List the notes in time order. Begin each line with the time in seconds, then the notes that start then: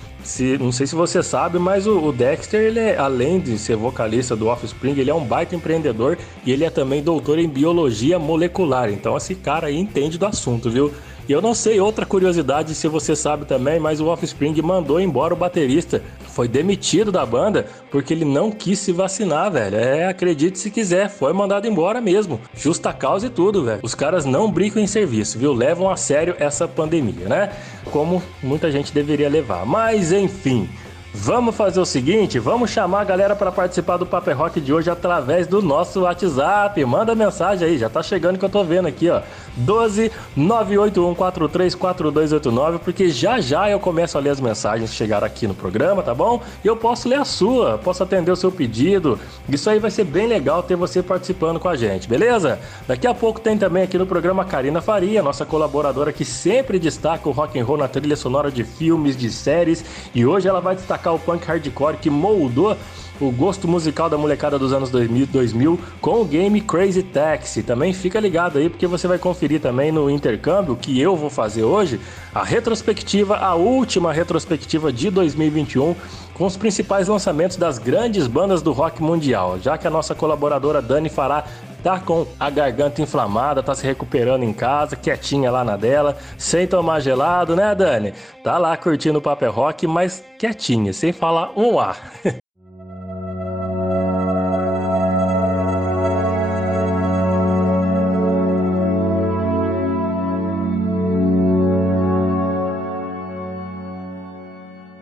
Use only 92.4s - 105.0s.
92.54 F#2 F#3 A3 E5
93.90 C#4
94.36 F#4 C#5
98.30 E4
100.49 F#2 F#3 A3
100.65 C#4
100.80 F#4
100.95 C#5